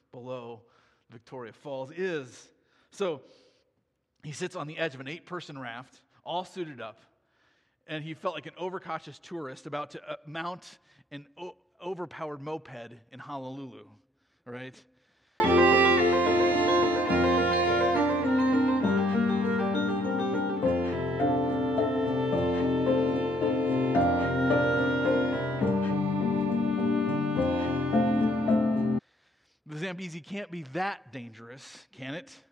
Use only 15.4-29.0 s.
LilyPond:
<<
  \new Staff \with { instrumentName = "Vibraphone" } { \time 3/4 \key f \major \tempo 4 = 107 f'16 r8 f'16 a'16 c''16 f'16 a'16 ees''16 f'16 ees''16 r16 | bes'16 r8 bes'16 d''16 f''16 bes'16 d''16 bes''16 bes'16 bes''16 r16 | g'16 r8 g'16 bes'16 d''16 g'16 bes'16 g''16 g'16 g''16 r16 | r2. |
r2. | r2. | r2. | r2. | }
  \new Staff \with { instrumentName = "Viola" } { \time 3/4 \key f \major a'16 c''16 a'16 c''16 a'16 c''16 a'16 c''16 a'16 c''16 a'16 c''16 | bes'16 c''16 bes'16 c''16 bes'16 c''16 bes'16 c''16 bes'16 c''16 bes'16 c''16 | bes'16 g'16 bes'16 g'16 bes'16 g'16 bes'16 g'16 bes'16 g'16 bes'16 g'16 | a'2.~ |
a'2. | bes'2. | d'2.~ | d'2. | }
  \new Staff \with { instrumentName = "Cello" } { \time 3/4 \key f \major g'4 f'2 | f'4. d'8 c'4 | bes2 r4 | f'8 e'8 d'4 c'8 d'8 |
f'8 ees'8 f'4 f'4 | d'8 c'8 bes8 d'8 f'8 e'8 | d'2~ d'8 r8 | f'4 c'8 d'8 c'4 | }
  \new Staff \with { instrumentName = "Felt piano" } { \time 3/4 \key f \major << { r2. | r2. | r2. | c''4 f''4 e''4 |
d''4 c''4. r8 | f''4 d''4 c''4 | bes'2~ bes'8 r8 | c''4 f''4 e''4 | } \\ { f,8 c'8 a'8 ees'8 d'8 ees'8 | f,8 c'8 bes'8 d'8 c'8 d'8 | g,8 bes8 bes'8 d'8 c'8 d'8 | f,8 c8 <c' d' a'>8 c'8 <c' d' a'>8 c8 |
f,8 c8 <c' ees' a'>8 c'8 <c' ees' a'>8 c8 | f,8 c8 <c' d' bes'>8 c'8 <c' d' bes'>8 c8 | g,8 d8 <bes d' g'>8 bes8 <bes d' g'>8 d8 | f,8 c8 <a d' c''>8 a8 <a d' c''>8 c8 | } >> }
>>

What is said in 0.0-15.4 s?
below Victoria Falls is. So he sits on the edge of an eight person raft, all suited up, and he felt like an overcautious tourist about to uh, mount an o- overpowered moped in Honolulu, right?